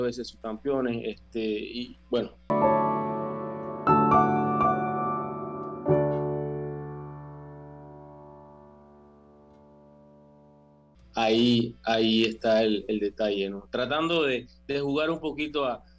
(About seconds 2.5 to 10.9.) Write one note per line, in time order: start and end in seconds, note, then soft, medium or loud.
2.50 3.84 D3 soft
2.50 3.84 F#3 soft
2.50 3.85 A3 medium
2.50 2.62 D5 medium
2.50 5.90 E5 medium
2.50 4.14 F#5 medium
2.50 2.63 B5 medium
2.50 5.91 C#6 medium
2.50 4.11 D6 medium
2.62 3.60 C#5 medium
2.62 3.58 A5 medium
3.87 5.84 D3 soft
3.87 5.84 F#3 soft
3.87 5.85 A3 soft
3.87 4.12 A5 medium
3.87 4.13 E6 medium
4.11 4.60 F#5 medium
4.11 4.59 D6 medium
4.61 5.60 F#5 medium
4.61 5.58 D6 medium
5.86 9.50 D2 medium
5.86 9.47 D4 medium
5.86 9.49 F#4 medium
5.86 9.51 A4 medium
5.91 9.52 D5 medium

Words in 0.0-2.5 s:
veces subcampeones, este, y bueno,